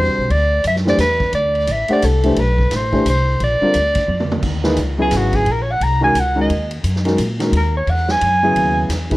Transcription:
Already playing: grand piano D3 G3 C4 F#4 C5, soprano saxophone C5
0.06 upright bass C2
0.18 upright bass B1
0.30 upright bass D2, soprano saxophone D5, ride
0.64 upright bass F#2, soprano saxophone E5, hi-hat pedal, ride
0.76 snare
0.85 grand piano E3 A3 D4 G4 C5, soprano saxophone D5, snare
0.98 upright bass E2, soprano saxophone B4, snare, hi-hat pedal, ride
1.20 kick
1.33 upright bass D2, soprano saxophone D5, ride
1.55 ride
1.67 upright bass A1, hi-hat pedal, ride
1.72 soprano saxophone E5
1.88 grand piano A3 D4 G4 C5 F#5, muted upright bass stroke, ride
1.93 soprano saxophone D5
2.02 upright bass C2, soprano saxophone A4, hi-hat pedal, ride
2.24 grand piano E3 A3 D4 G4 C5, ride
2.36 upright bass B1, soprano saxophone B4, ride
2.58 kick
2.71 upright bass A1, snare, hi-hat pedal, ride
2.75 soprano saxophone C5
2.92 grand piano E3 A3 D4 G4 C5, kick
3.05 upright bass C2, hi-hat pedal, ride
3.09 soprano saxophone C5
3.40 upright bass A#1, soprano saxophone D5, ride
3.61 grand piano D3 G3 C4 F4 A#4, muted upright bass stroke
3.74 upright bass D2, hi-hat pedal, ride
3.95 kick, ride
4.08 upright bass F2, high tom
4.20 mid tom
4.32 mid tom
4.42 upright bass D#2, kick, crash
4.64 grand piano E3 A#3 D#4 G#4 B4, snare
4.76 upright bass C#2, hi-hat pedal, ride
4.98 grand piano C#3 F#3 B3 E4 G#4, soprano saxophone G#4
5.11 upright bass G#1, snare, hi-hat pedal, ride
5.17 soprano saxophone F#4
5.33 soprano saxophone G#4, kick, ride
5.46 upright bass A#1, ride
5.52 soprano saxophone A#4
5.62 soprano saxophone C#5
5.72 soprano saxophone F#5
5.81 upright bass C2, soprano saxophone A#5, ride
6.01 grand piano D#3 G#3 C#4 F#4 A#4, soprano saxophone G#5
6.15 upright bass C#2, hi-hat pedal, ride
6.20 soprano saxophone F#5
6.35 grand piano D#3 G#3 C#4 F#4 A#4
6.41 soprano saxophone D#5
6.49 upright bass D#2, ride
6.71 ride
6.83 upright bass F#2, hi-hat pedal, ride
6.96 snare
7.05 grand piano D#3 G#3 C#4 F#4 A#4, snare, ride
7.18 upright bass A#2, hi-hat pedal, ride
7.39 grand piano D#3 G#3 C#4 F#4 A#4, snare, ride
7.52 upright bass D#2, ride
7.57 soprano saxophone A#4
7.77 soprano saxophone C#5
7.87 upright bass E2, soprano saxophone F#5, hi-hat pedal, ride
8.08 soprano saxophone G#5, snare
8.21 upright bass F#2, ride
8.43 grand piano C#3 F#3 B3 E4 G#4
8.55 upright bass D#2, ride
8.89 upright bass E2, snare, hi-hat pedal, ride
9.10 grand piano A#2 E3 D#4 G#4 B4, kick, ride

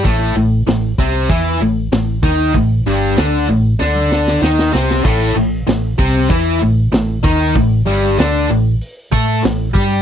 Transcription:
0.04 fingered electric bass A1, distorted electric guitar A2 A3, kick, open hi-hat
0.35 fingered electric bass A1, distorted electric guitar A2, open hi-hat
0.67 fingered electric bass A1, distorted electric guitar A2, snare, open hi-hat
0.98 fingered electric bass C2, distorted electric guitar C3 C4, kick, open hi-hat
1.30 fingered electric bass E2, distorted electric guitar E3 E4, kick, open hi-hat
1.61 fingered electric bass A1, distorted electric guitar A2, open hi-hat
1.92 fingered electric bass A1, distorted electric guitar A2, snare, open hi-hat
2.23 fingered electric bass D#2, distorted electric guitar D#3 D#4, kick, open hi-hat
2.54 fingered electric bass A1, distorted electric guitar A2, kick, open hi-hat
2.86 fingered electric bass G1, distorted electric guitar G2 G3, open hi-hat
3.17 fingered electric bass D2, distorted electric guitar D3 D4, snare, open hi-hat
3.48 fingered electric bass A1, distorted electric guitar A2, open hi-hat
3.79 fingered electric bass D2, distorted electric guitar D3 D4, snare
3.95 high tom
4.12 snare
4.27 snare
4.42 fingered electric bass D#2, distorted electric guitar D#3 D#4, snare
4.59 snare
4.73 fingered electric bass C2, distorted electric guitar C3 C4, snare
4.90 snare
5.04 fingered electric bass A1, distorted electric guitar A2 A3, kick, crash
5.36 fingered electric bass A1, distorted electric guitar A2, open hi-hat
5.67 fingered electric bass A1, distorted electric guitar A2, snare, open hi-hat
5.98 fingered electric bass C2, distorted electric guitar C3 C4, kick, open hi-hat
6.30 fingered electric bass E2, distorted electric guitar E3 E4, kick, open hi-hat
6.60 fingered electric bass A1, distorted electric guitar A2, open hi-hat
6.92 fingered electric bass A1, distorted electric guitar A2, snare, open hi-hat
7.23 fingered electric bass D#2, distorted electric guitar D#3 D#4, kick, open hi-hat
7.55 fingered electric bass A1, distorted electric guitar A2, kick, open hi-hat
7.86 fingered electric bass G1, distorted electric guitar G2 G3, open hi-hat
8.18 fingered electric bass D2, distorted electric guitar D3 D4, snare, open hi-hat
8.49 fingered electric bass A1, distorted electric guitar A2, open hi-hat
8.81 open hi-hat
9.12 fingered electric bass A2, distorted electric guitar A3 A4, kick, open hi-hat
9.43 fingered electric bass A1, distorted electric guitar A2, snare, open hi-hat
9.74 fingered electric bass G2, distorted electric guitar G3 G4, kick, open hi-hat

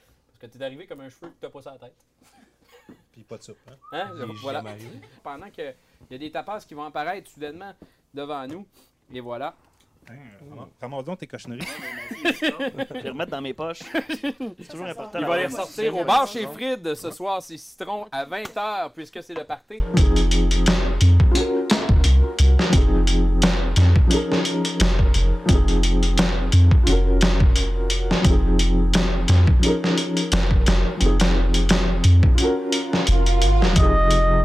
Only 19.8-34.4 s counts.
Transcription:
Already playing: felt piano F3 C#4 D#4 G#4 A#4
19.94 808-style bass F1, felt piano F3 C4, kick, closed hi-hat
19.99 felt piano D#4 G#4
20.16 closed hi-hat
20.31 closed hi-hat
20.51 closed hi-hat
20.66 snare, closed hi-hat
21.01 808-style bass F2, closed hi-hat
21.20 kick
21.31 felt piano C#4 F4, closed hi-hat
21.37 felt piano F#4 A#4
21.70 snare, closed hi-hat
21.89 808-style bass F1, kick
22.04 808-style bass C2, closed hi-hat
22.39 808-style bass C2, closed hi-hat
22.59 snare
22.69 808-style bass F1, felt piano F3 C4, kick, closed hi-hat
22.75 felt piano D#4 G#4
23.07 closed hi-hat
23.42 snare, closed hi-hat
23.76 808-style bass F2, snare, closed hi-hat
23.96 kick
24.07 felt piano F3 C#4, closed hi-hat
24.12 felt piano D#4 G#4
24.16 felt piano A#4
24.32 snare
24.45 closed hi-hat
24.65 closed hi-hat
24.80 808-style bass F1, snare, closed hi-hat
24.99 kick
25.14 808-style bass F1, closed hi-hat
25.45 808-style bass F1, felt piano F3 C4, kick, closed hi-hat
25.51 felt piano D#4 G#4
25.68 closed hi-hat
25.83 closed hi-hat
26.03 closed hi-hat
26.18 snare, closed hi-hat
26.52 808-style bass F2, closed hi-hat
26.71 kick
26.83 808-style bass F1, felt piano C#4 F4, closed hi-hat
26.89 felt piano F#4 A#4
27.21 snare, closed hi-hat
27.40 kick
27.56 closed hi-hat
27.90 closed hi-hat
28.11 snare
28.21 808-style bass F1, felt piano F3 C4, kick, closed hi-hat
28.27 felt piano D#4 G#4
28.59 closed hi-hat
28.94 snare, closed hi-hat
29.28 808-style bass F2, snare, closed hi-hat
29.47 kick
29.59 felt piano F3 C#4, closed hi-hat
29.64 felt piano D#4 G#4
29.68 felt piano A#4
29.84 snare
29.98 closed hi-hat
30.17 closed hi-hat
30.32 808-style bass F1, snare, closed hi-hat
30.51 kick
30.66 808-style bass F1, snare, closed hi-hat
30.97 felt piano F3 C4, closed hi-hat
31.01 808-style bass F1, felt piano D#4
31.06 felt piano G#4
31.20 snare, closed hi-hat
31.54 closed hi-hat
31.69 snare, closed hi-hat
32.04 808-style bass F2, closed hi-hat
32.23 kick
32.35 felt piano C#4 F4, closed hi-hat, swell
32.41 felt piano F#4 A#4
32.72 closed hi-hat
32.93 snare
33.07 808-style bass F1, closed hi-hat
33.26 closed hi-hat
33.42 808-style bass G#1, closed hi-hat
33.61 808-style bass D#1, snare
33.73 808-style bass F1, felt piano C3 F3, kick, closed hi-hat
33.78 felt piano D#4 G#4, muted trumpet D#5
34.11 closed hi-hat

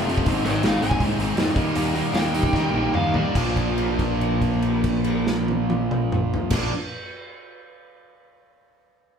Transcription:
Already playing: picked electric bass F1
0.09 distorted electric guitar F2 C3 F3 A3 C4 F4, open hi-hat
0.18 kick
0.26 picked electric bass G#1, distorted electric guitar G#2 D#3 G#3 C4 D#4, kick, open hi-hat
0.45 picked electric bass G#1, distorted electric guitar G#2 D#3 G#3 C4 D#4, overdriven electric guitar C5 D#5, open hi-hat
0.63 picked electric bass G#1, distorted electric guitar G#2 D#3 G#3 C4 D#4, overdriven electric guitar G#4 F5, snare, open hi-hat
0.82 picked electric bass G#1, distorted electric guitar G#2 D#3 G#3 C4 D#4, overdriven electric guitar G#5, open hi-hat
0.91 kick
1.00 picked electric bass C2, distorted electric guitar G#2 D#3 G#3 C4 D#4, kick, open hi-hat
1.19 picked electric bass G#1, distorted electric guitar G#2 D#3 G#3 C4 D#4, open hi-hat
1.37 picked electric bass F2, distorted electric guitar G#2 D#3 G#3 C4 D#4, snare, open hi-hat
1.56 picked electric bass D#2, distorted electric guitar D#3 G3 A#3 D#4, kick, open hi-hat
1.75 picked electric bass D#2, distorted electric guitar D#3 G3 A#3 D#4, open hi-hat
1.95 distorted electric guitar D#3 G3 A#3 D#4, open hi-hat
2.14 picked electric bass D#2, distorted electric guitar D#3 G3 A#3 D#4, overdriven electric guitar G5, snare, open hi-hat
2.34 distorted electric guitar D#3 G3 A#3 D#4, open hi-hat
2.43 kick
2.53 picked electric bass D#3, distorted electric guitar D#3 G3 A#3 D#4, kick, snare
2.73 picked electric bass A#1, distorted electric guitar D#3 G3 A#3 D#4
2.93 picked electric bass D#2, distorted electric guitar D#3 G3 A#3 D#4, overdriven electric guitar F5, mid tom
3.14 distorted electric guitar D#3 G3 A#3 D#4, overdriven electric guitar D5, floor tom
3.35 picked electric bass A#1, distorted electric guitar A#2 F3 A#3, kick, crash
3.39 distorted electric guitar D4
3.56 kick, crash
3.78 crash
3.99 kick, crash
4.21 crash
4.42 kick, crash
4.62 crash
4.84 kick, crash
5.04 crash
5.27 snare
5.48 high tom
5.70 high tom
5.91 mid tom
6.12 mid tom
6.34 floor tom
6.50 picked electric bass A#1, distorted electric guitar A#2 F3 A#3, kick, snare, crash
6.55 distorted electric guitar D4

